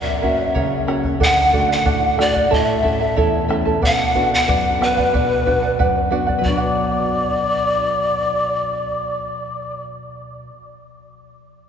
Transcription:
Already playing: F#2 A#4 C#5 E5 F#5
0.21 A#3 C#4 F#4 A#4 C#5 F#5, bombo low
0.37 C#5 F#5
0.54 C#3 A#4 C#5 F#5, bombo low
0.87 A#3 C#4 F#4 A#4 C#5 F#5, bombo rim
1.03 C#5 F#5, bombo low
1.20 D3 A4 D5 F#5, bombo low
1.52 A3 D4 F#4 A4 D5 F#5, bombo low
1.68 D5 F#5
1.85 A2 A4 D5 F#5, bombo low
2.18 A3 D4 F#4 A4 D5 F#5, bombo rim
2.35 D5 F#5, bombo low
2.50 A2 E4 A4 C#5 D#5 E5 A5, bombo low
2.66 E5
2.83 A3 C#4 E4 A4 E5 A5, bombo low
3.01 E4 A4 A5
3.16 E2 E4 A4 C#5 E5 A5, bombo low
3.49 A3 C#4 E4 A4 E5 A5, bombo rim
3.65 E4 A4 A5, bombo low
3.82 B2 B4 D5 F#5, bombo low
4.15 B3 D4 F#4 B4 D5 F#5, bombo low
4.32 D5 F#5
4.48 F#2 B4 D5 F#5, bombo low
4.80 B3 D4 F#4 B4 D5 F#5, bombo rim
4.97 D5 F#5, bombo low
5.13 B2 B4 D5 F#5, bombo low
5.46 B3 D4 F#4 B4 D5 F#5, bombo low
5.62 D5 F#5
5.79 F#2 B4 D5 F#5, bombo low
6.11 B3 D4 F#4 B4 D5 F#5
6.27 D5 F#5, bombo low
6.38 B2 F#3 B4
6.44 B3 D5 D6, bombo low
6.49 D4 F#4 D5
6.57 F#5

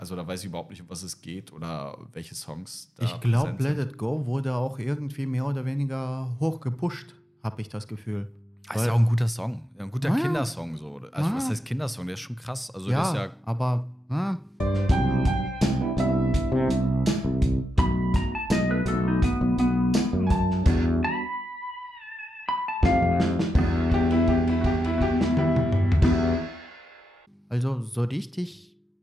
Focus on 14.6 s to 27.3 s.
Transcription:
Already playing: G2 C5 D5
14.74 snare
14.89 C2 B2 F#3 G3 D4 G5, kick, closed hi-hat
15.25 G5, kick, closed hi-hat
15.61 C2, snare, closed hi-hat, tambourine
15.81 G3 B3 D4 E4
15.97 C2 G3 B3 D4 E4 E5, closed hi-hat
16.34 kick, closed hi-hat
16.52 C3
16.68 C2, closed hi-hat
17.06 snare, closed hi-hat, tambourine
17.24 C2
17.42 kick, closed hi-hat
17.77 B1 A3 B3 D#4 F#4 B5, kick, closed hi-hat
18.14 A#5, kick, snare, closed hi-hat
18.35 A5
18.50 B1 D#5, snare, closed hi-hat, tambourine
18.68 A3 B3 D#4 A4 B4
18.85 B1 A3 B3 D#4 F#4 A4, closed hi-hat
19.08 D#4
19.22 B3, kick, closed hi-hat
19.41 B1
19.58 B1 B3, closed hi-hat
19.94 snare, closed hi-hat, tambourine
20.13 F#2
20.27 G#5, kick, closed hi-hat
20.31 A5
20.51 snare
20.65 E2 G3 B3 D4 F#4, kick, closed hi-hat, crash
21.04 B5
22.00 A5
22.49 B5
22.68 A5
22.83 F2 A3 C4 D#4 F4 G4 F5, kick, snare, high tom
23.02 F2, mid tom
23.20 snare
23.39 snare
23.52 E2 G3 B3 D4, kick, crash
23.57 B3 F#4
23.89 F#4, kick, crash
23.94 G4
24.11 E4, crash
24.27 G4, kick, crash
24.47 E4, crash
24.61 F#4, kick, crash
24.66 G4
24.84 E4, crash
24.98 F#4, kick, crash
25.02 G4
25.21 E4, snare
25.37 G3 E4, high tom
25.56 mid tom
25.72 mid tom
25.92 floor tom
26.00 E2 G3 B3 D4, kick, snare, crash
26.04 B3 E4 F#4

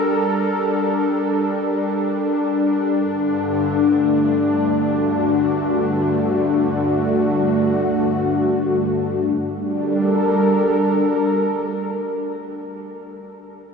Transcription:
Already playing: G3 D4 A4 A#4
3.02 G2
3.08 D3
3.55 A3
4.82 F#4
9.34 G3
9.44 D4
9.57 A4
9.68 A#4

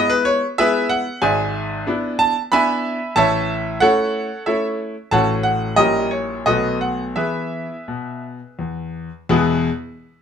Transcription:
Already playing: G#3 B3 E4
0.10 B4
0.25 C#5
0.58 G#3 B3 E4 G#4 B4 E5
0.89 F#5
1.22 G#1 G#2 D5 E5 G#5
1.87 B3 D4 E4
2.19 A5
2.52 B3 D4 E4 E5 G#5 B5
3.16 A1 A2 C#5 E5 A5
3.80 A3 C#4 E4 A4 C#5 F#5
4.46 A3 C#4 E4 A4 C#5 E5
5.11 A1 A2 A3 C#4 F#4 C#5 F#5 A5
5.43 F#5
5.76 A#1 A#2 G3 C#4 E4 G4 A#4 D#5
6.11 C#5
6.46 B1 B2 A3 B3 F#4 A4 B4 D#5
6.81 F#5
7.16 E3 B3 E4 G#4 B4 E5
7.88 B2
8.59 E2
9.29 E2 B2 G#3 B3 E4 G#4

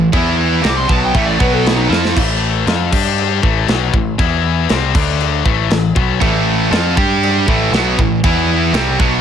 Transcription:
Already playing: A1
0.12 E2 E3 B3 E4, kick, china
0.63 C2 C3 G3 C4, snare, china
0.67 D6
0.77 C6
0.89 B1 B2 F#3 B3 A5, kick
1.03 G5
1.15 A1 A2 E3 A3 E5, kick, china
1.26 D5
1.39 B1 B2 F#3 B3 B4, kick
1.53 A4
1.66 E4, snare, china
1.77 D#4
1.89 F2 F3 C4 E4 F4, snare
2.05 snare
2.15 A1 A2 E3 A3, kick, crash, china
2.67 F2 F3 C4 F4, snare, china
2.92 G2 G3 D4 G4, kick, crash
3.18 china
3.42 A1 A2 E3 A3, kick
3.67 B1 B2 F#3 B3, snare, china
3.93 A1 A2 E3, kick
4.18 E2 E3 B3 E4, kick, china
4.69 C2 C3 G3 C4, snare, china
4.94 D2 D3 A3 D4, kick, crash
5.21 china
5.45 A1 A2 E3 A3, kick
5.70 A1 A2 E3, snare, china
5.95 B1 B2 F#3 B3, kick
6.21 A1 A2 E3 A3, kick, china
6.70 F2 F3 C4 F4, snare, china
6.96 G2 G3 D4 G4, kick
7.23 china
7.48 A1 A2 E3 A3, kick
7.72 B1 B2 F#3 B3, snare, china
7.98 A1 A2 E3, kick
8.24 E2 E3 B3 E4, kick, china
8.73 C2 C3 G3 C4, snare, china
8.99 B1 B2 F#3 B3, kick

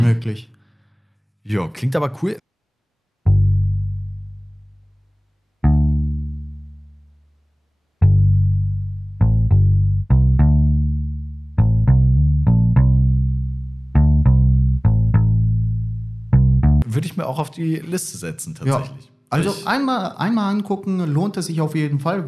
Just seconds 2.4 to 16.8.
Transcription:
3.26 G1
5.64 D2
8.02 G1
9.21 A1
9.51 G1
10.10 C2
10.39 D2
11.58 A1
11.88 C2
12.17 D2
12.47 A#1
12.76 C2
13.95 D2
14.26 C2
14.85 A1
15.14 A1
16.33 C2
16.63 D2

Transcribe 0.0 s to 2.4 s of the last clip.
Möglich. Ja, klingt aber cool.